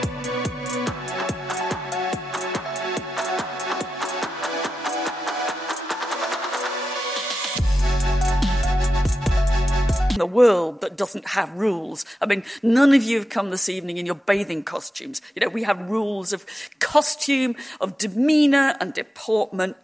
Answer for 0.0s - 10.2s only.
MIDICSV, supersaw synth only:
0, 0, Header, 1, 2, 480
1, 0, Start_track
1, 0, Key_signature, 3, "minor"
1, 0, Tempo, 419580
1, 995, Time_signature, 4, 2, 24, 8
1, 11625, End_track
2, 0, Start_track
2, 0, Title_t, "Supersaw synth"
2, 0, Program_c, 0, 81
2, 0, Note_on_c, 0, 59, 95
2, 0, Note_on_c, 0, 71, 89
2, 0, Note_on_c, 0, 73, 85
2, 0, Note_on_c, 0, 74, 85
2, 0, Note_on_c, 0, 81, 104
2, 247, Note_off_c, 0, 59, 0
2, 247, Note_off_c, 0, 74, 0
2, 247, Note_off_c, 0, 81, 0
2, 248, Note_off_c, 0, 71, 0
2, 248, Note_off_c, 0, 73, 0
2, 275, Note_on_c, 0, 59, 77
2, 275, Note_on_c, 0, 71, 70
2, 275, Note_on_c, 0, 73, 70
2, 275, Note_on_c, 0, 74, 71
2, 275, Note_on_c, 0, 85, 82
2, 968, Note_off_c, 0, 59, 0
2, 968, Note_off_c, 0, 71, 0
2, 968, Note_off_c, 0, 73, 0
2, 968, Note_off_c, 0, 74, 0
2, 968, Note_off_c, 0, 85, 0
2, 995, Note_on_c, 0, 66, 93
2, 995, Note_on_c, 0, 73, 87
2, 995, Note_on_c, 0, 76, 90
2, 995, Note_on_c, 0, 80, 87
2, 995, Note_on_c, 0, 81, 106
2, 2167, Note_off_c, 0, 66, 0
2, 2167, Note_off_c, 0, 76, 0
2, 2167, Note_off_c, 0, 81, 0
2, 2168, Note_off_c, 0, 73, 0
2, 2168, Note_off_c, 0, 80, 0
2, 2195, Note_on_c, 0, 66, 79
2, 2195, Note_on_c, 0, 73, 72
2, 2195, Note_on_c, 0, 76, 72
2, 2195, Note_on_c, 0, 80, 72
2, 2195, Note_on_c, 0, 81, 86
2, 2887, Note_off_c, 0, 73, 0
2, 2887, Note_off_c, 0, 76, 0
2, 2887, Note_off_c, 0, 80, 0
2, 2887, Note_off_c, 0, 81, 0
2, 2888, Note_off_c, 0, 66, 0
2, 2915, Note_on_c, 0, 66, 96
2, 2915, Note_on_c, 0, 73, 87
2, 2915, Note_on_c, 0, 76, 90
2, 2915, Note_on_c, 0, 80, 90
2, 2915, Note_on_c, 0, 81, 107
2, 4087, Note_off_c, 0, 73, 0
2, 4087, Note_off_c, 0, 80, 0
2, 4087, Note_off_c, 0, 81, 0
2, 4088, Note_off_c, 0, 66, 0
2, 4088, Note_off_c, 0, 76, 0
2, 4114, Note_on_c, 0, 66, 81
2, 4114, Note_on_c, 0, 76, 71
2, 4114, Note_on_c, 0, 81, 88
2, 4115, Note_on_c, 0, 73, 71
2, 4115, Note_on_c, 0, 80, 74
2, 4807, Note_off_c, 0, 66, 0
2, 4807, Note_off_c, 0, 73, 0
2, 4807, Note_off_c, 0, 76, 0
2, 4807, Note_off_c, 0, 80, 0
2, 4807, Note_off_c, 0, 81, 0
2, 4834, Note_on_c, 0, 64, 100
2, 4834, Note_on_c, 0, 71, 90
2, 4834, Note_on_c, 0, 74, 87
2, 4834, Note_on_c, 0, 78, 88
2, 4834, Note_on_c, 0, 80, 107
2, 6007, Note_off_c, 0, 64, 0
2, 6007, Note_off_c, 0, 71, 0
2, 6007, Note_off_c, 0, 74, 0
2, 6007, Note_off_c, 0, 78, 0
2, 6007, Note_off_c, 0, 80, 0
2, 6035, Note_on_c, 0, 64, 79
2, 6035, Note_on_c, 0, 71, 72
2, 6035, Note_on_c, 0, 74, 75
2, 6035, Note_on_c, 0, 78, 72
2, 6035, Note_on_c, 0, 80, 88
2, 6501, Note_off_c, 0, 64, 0
2, 6501, Note_off_c, 0, 71, 0
2, 6501, Note_off_c, 0, 74, 0
2, 6501, Note_off_c, 0, 78, 0
2, 6501, Note_off_c, 0, 80, 0
2, 6755, Note_on_c, 0, 59, 98
2, 6755, Note_on_c, 0, 71, 89
2, 6755, Note_on_c, 0, 73, 88
2, 6755, Note_on_c, 0, 74, 90
2, 6755, Note_on_c, 0, 81, 108
2, 7927, Note_off_c, 0, 59, 0
2, 7927, Note_off_c, 0, 71, 0
2, 7927, Note_off_c, 0, 73, 0
2, 7927, Note_off_c, 0, 74, 0
2, 7927, Note_off_c, 0, 81, 0
2, 7955, Note_on_c, 0, 59, 78
2, 7955, Note_on_c, 0, 71, 73
2, 7955, Note_on_c, 0, 73, 75
2, 7955, Note_on_c, 0, 74, 73
2, 7955, Note_on_c, 0, 85, 88
2, 8647, Note_off_c, 0, 59, 0
2, 8647, Note_off_c, 0, 71, 0
2, 8647, Note_off_c, 0, 73, 0
2, 8648, Note_off_c, 0, 74, 0
2, 8648, Note_off_c, 0, 85, 0
2, 8675, Note_on_c, 0, 66, 94
2, 8675, Note_on_c, 0, 73, 89
2, 8675, Note_on_c, 0, 76, 88
2, 8675, Note_on_c, 0, 80, 88
2, 8675, Note_on_c, 0, 81, 110
2, 9847, Note_off_c, 0, 66, 0
2, 9847, Note_off_c, 0, 73, 0
2, 9847, Note_off_c, 0, 76, 0
2, 9847, Note_off_c, 0, 80, 0
2, 9847, Note_off_c, 0, 81, 0
2, 9876, Note_on_c, 0, 66, 79
2, 9876, Note_on_c, 0, 73, 71
2, 9876, Note_on_c, 0, 76, 72
2, 9876, Note_on_c, 0, 80, 72
2, 9876, Note_on_c, 0, 81, 85
2, 10568, Note_off_c, 0, 66, 0
2, 10568, Note_off_c, 0, 73, 0
2, 10568, Note_off_c, 0, 76, 0
2, 10568, Note_off_c, 0, 80, 0
2, 10568, Note_off_c, 0, 81, 0
2, 10596, Note_on_c, 0, 66, 99
2, 10596, Note_on_c, 0, 73, 88
2, 10596, Note_on_c, 0, 76, 89
2, 10596, Note_on_c, 0, 80, 90
2, 10596, Note_on_c, 0, 81, 106
2, 11625, Note_off_c, 0, 66, 0
2, 11625, Note_off_c, 0, 73, 0
2, 11625, Note_off_c, 0, 76, 0
2, 11625, Note_off_c, 0, 80, 0
2, 11625, Note_off_c, 0, 81, 0
2, 11625, End_track
0, 0, End_of_file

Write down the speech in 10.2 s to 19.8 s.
the world that doesn't have rules. I mean, none of you have come this evening in your bathing costumes. You know, we have rules of costume, of demeanour and deportment